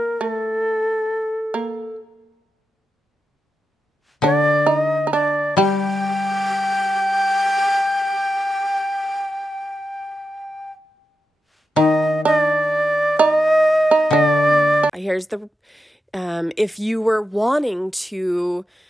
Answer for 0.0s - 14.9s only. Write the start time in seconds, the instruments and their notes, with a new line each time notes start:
Already playing: koto D#3, shamisen A#3, shakuhachi A#4
0.20 shamisen A3, shakuhachi A4
1.54 shamisen A#3
4.22 koto D3, shamisen D4, shakuhachi D5
4.66 shamisen D#4, shakuhachi D#5
5.07 shamisen D#4
5.13 shamisen D4, shakuhachi D5
5.57 koto G3, shamisen G4, shakuhachi G5
11.76 koto D#3, shamisen D#4, shakuhachi D#5
12.03 shamisen D4
12.25 shamisen D4, shakuhachi D5
13.17 shamisen D#4, shakuhachi D5
13.32 shakuhachi D#5
13.91 shamisen D#4
14.11 koto D3, shamisen D4, shakuhachi D5
14.57 shamisen A#3
14.83 shamisen D4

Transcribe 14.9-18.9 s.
Here's the, um, if you were wanting to